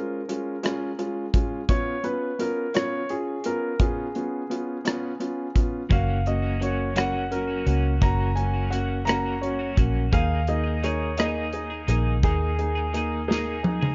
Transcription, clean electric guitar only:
5.89 F#2 C#3 F#3 A#3 C#4 F#4
6.06 F#3 A#3 C#4 F#4
6.42 F#3 A#3 C#4 F#4
6.60 F#3 A#3 C#4 F#4
6.95 F#2 C#3 F#3 A#3 C#4 F#4
7.12 F#3 A#3 C#4 F#4
7.47 F#3 A#3 C#4 F#4
7.65 F#3 A#3 C#4 F#4
8.01 F#2 C#3 F#3 A#3 C#4 F#4
8.18 F#3 A#3 C#4 F#4
8.54 F#3 A#3 C#4 F#4
8.71 F#3 A#3 C#4 F#4
9.06 F#2 C#3 F#3 A#3 C#4 F#4
9.24 F#3 A#3 C#4 F#4
9.59 F#3 A#3 C#4 F#4
9.76 F#3 A#3 C#4 F#4
10.11 D#3 A#3 D#4 G#4
10.29 A#3 D#4 G#4
10.64 A#3 D#4 G#4
10.82 D#3 A#3 D#4 G#4
11.17 D#3 A#3 D#4 G#4
11.35 A#3 D#4 G#4
11.70 A#3 D#4 G#4
11.87 D#3 A#3 D#4 G#4
12.23 D#3 A#3 D#4 G#4
12.40 A#3 D#4 G#4
12.75 A#3 D#4 G#4
12.93 D#3 A#3 D#4 G#4
13.28 D#3 A#3 D#4 G#4
13.46 A#3 D#4 G#4
13.81 A#3 D#4 G#4

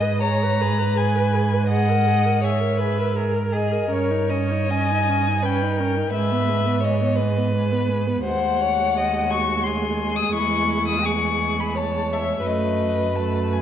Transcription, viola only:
0.02 B4
0.22 G#4
0.43 B4
0.62 G#4
0.79 B4
0.98 G#4
1.16 B4
1.34 G#4
1.53 B4
1.71 G#4
1.89 A#4
2.07 G#4
2.25 A#4
2.43 G#4
2.60 A#4
2.80 G#4
2.98 A#4
3.17 G#4
3.34 A#4
3.52 G#4
3.72 A#4
3.90 C#4
4.11 D#4
4.31 C#4
4.51 D#4
4.72 C#4
4.91 D#4
5.09 C#4
5.28 D#4
5.45 C#4
5.62 D#4
5.80 C#4
5.97 D#4
6.14 G#3
6.31 B3
6.49 G#3
6.66 B3
6.84 G#3
7.01 B3
7.19 G#3
7.37 B3
7.55 G#3
7.72 B3
7.89 G#3
8.07 B3
8.24 G#3
12.46 A3
13.17 A3

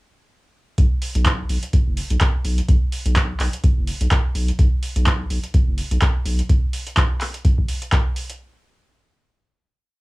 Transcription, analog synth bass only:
0.78 B1
1.15 B1
1.50 B1
1.87 F#1
2.11 B1
2.45 B1
2.69 B1
3.06 B1
3.40 B1
3.77 F#1
4.01 B1
4.35 B1
4.59 B1
4.96 B1
5.30 B1
5.67 F#1
5.91 B1
6.25 B1

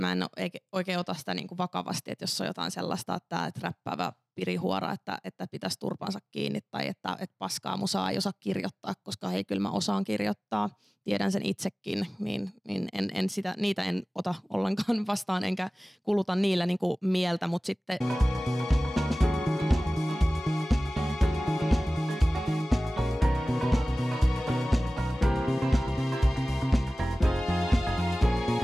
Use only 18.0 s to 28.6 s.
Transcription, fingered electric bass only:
Already playing: B2
18.21 B1
18.46 B2
18.71 C#2
18.97 D2
19.21 D#2
19.47 D#3
19.61 D#3
19.71 D#2
19.86 D#2
19.97 D#3
20.21 D#2
20.46 D#3
20.71 C#2
20.96 D2
21.21 D#2
21.47 D#3
21.62 D#3
21.71 D#2
21.87 D#2
21.97 D#3
22.22 D#2
22.47 D#3
22.72 A1
22.98 A#1
23.22 B1
23.48 B2
23.63 B2
23.72 B1
23.88 B1
23.99 B2
24.22 B1
24.49 B2
24.72 A#1
24.98 B1
25.23 C2
25.48 C3
25.62 C3
25.73 C2
25.87 C2
25.98 C3
26.23 C2
26.37 C3
26.48 C2
26.62 C3
26.73 C2
26.99 E1
27.23 F1
27.48 F2
27.72 F1
27.87 F1
27.98 F2
28.22 A#1
28.48 A#2

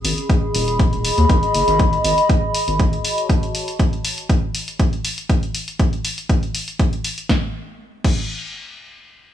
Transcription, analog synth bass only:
0.04 G#1
0.55 D#1
1.18 D#2
1.30 G#1
1.55 F#1
1.68 G#1
2.04 G#1
2.68 G#1

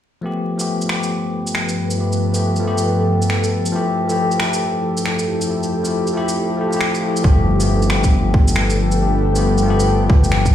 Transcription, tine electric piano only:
0.21 F3 A3 B3
0.26 G4
0.57 F3 A3 B3 G4
0.85 F3 A3
0.91 B3 G4
1.96 F3 A3 B3
2.00 G4
2.32 F3 A3 B3 G4
2.60 F3 A3
2.65 B3 G4
3.72 F3 A3 E4 G4
4.07 F3 A3 E4
4.12 G4
4.35 F3 A3
4.41 E4 G4
5.47 F3 A3 E4
5.51 G4
5.84 F3 A3 E4
5.88 G4
6.13 F3 A3 E4 G4
6.57 F3 A3 E4
6.61 G4
6.68 F3 A3
6.74 E4 G4
7.22 F3 A3 B3 G4
7.59 F3 A3 B3 G4
7.86 F3 A3
7.92 B3 G4
8.98 F3 A3 B3 G4
9.34 F3 A3 B3 G4
9.62 F3 A3
9.68 B3 G4

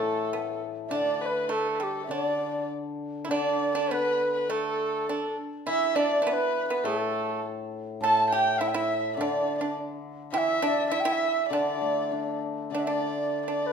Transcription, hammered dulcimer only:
Already playing: A2
0.02 E3
0.33 A3
0.90 D3
2.09 D3
3.29 D3
5.67 E3
6.84 A2
8.01 A2
9.17 D3
10.32 E3
11.50 D3
11.81 A3
12.12 D4
12.71 D3

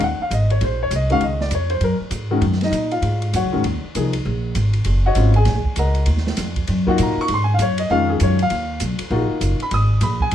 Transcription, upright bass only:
0.02 D#2
0.20 muted upright bass stroke
0.31 G#1
0.61 A#1
0.91 C2
1.21 C#2
1.51 F2
1.81 F#2
2.00 muted upright bass stroke
2.11 G#2
2.41 F#2
2.72 A#2
3.02 G#2
3.34 F#2
3.44 C#2
3.54 G#1
3.64 D#2
3.84 muted upright bass stroke
3.95 C2
4.25 A#1
4.55 G#1
4.85 F#1
5.16 G#1
5.46 A#1
5.65 muted upright bass stroke
5.77 C#2
6.07 D#2
6.38 F2
6.68 F#2
6.99 A#2
7.17 muted upright bass stroke
7.29 G#2
7.58 F#2
7.90 F2
8.21 F#2
8.51 D#2
8.81 B1
9.00 muted upright bass stroke
9.11 A#1
9.31 muted upright bass stroke
9.41 F#1
9.60 muted upright bass stroke
9.71 G#1
10.01 A#1

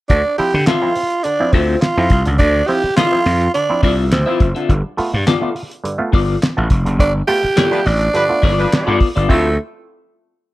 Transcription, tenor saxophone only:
0.09 D4
0.38 G4
0.66 F4
1.24 D4
1.52 C4
1.81 F4
2.39 D4
2.67 G4
2.96 F4
3.54 D4
3.83 D4
4.12 C4
7.00 D4
7.27 G4
7.86 D4
9.30 A3

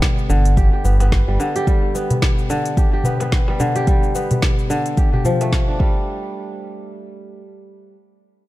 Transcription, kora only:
Already playing: D3 G3 B3 G4
0.30 D3
0.57 G4
0.73 G4
0.85 B3
1.01 B3
1.28 G3
1.40 D3
1.56 G4
1.67 G3
1.95 B3
2.50 D3
2.77 G4
2.93 G4
3.05 B3
3.21 B3
3.48 G3
3.60 D3
3.76 G4
3.88 G3
4.15 B3
4.70 D3
4.98 G4
5.13 G4
5.25 F3
5.41 A3
5.69 D4
5.80 G3

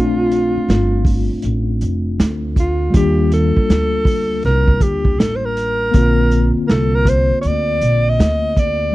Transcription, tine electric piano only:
Already playing: A3 C4 D4 F4
2.90 G3 A#3 D4
2.96 F4
5.91 A#3 C4
5.96 D3 F4

